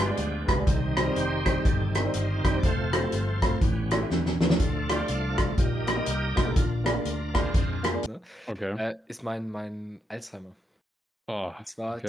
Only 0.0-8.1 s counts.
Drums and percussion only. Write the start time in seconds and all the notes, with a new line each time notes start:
0.17 closed hi-hat
0.48 kick, cross-stick, closed hi-hat
0.67 kick, closed hi-hat
0.97 cross-stick, closed hi-hat
1.16 closed hi-hat
1.46 kick, cross-stick, closed hi-hat
1.65 kick, closed hi-hat
1.95 cross-stick, closed hi-hat
2.14 closed hi-hat
2.45 kick, cross-stick, closed hi-hat
2.63 kick, closed hi-hat
2.93 cross-stick, closed hi-hat
3.12 closed hi-hat
3.42 kick, cross-stick, closed hi-hat
3.61 kick, closed hi-hat
3.91 cross-stick, closed hi-hat
4.11 snare
4.26 snare
4.41 snare
4.50 snare
4.60 kick, closed hi-hat
4.89 cross-stick, closed hi-hat
5.08 closed hi-hat
5.38 kick, cross-stick, closed hi-hat
5.58 kick, closed hi-hat
5.87 cross-stick, closed hi-hat
6.06 closed hi-hat
6.37 kick, cross-stick, closed hi-hat
6.56 kick, closed hi-hat
6.86 cross-stick, closed hi-hat
7.05 closed hi-hat
7.35 kick, cross-stick, closed hi-hat
7.54 kick, closed hi-hat
7.84 cross-stick, closed hi-hat
8.03 closed hi-hat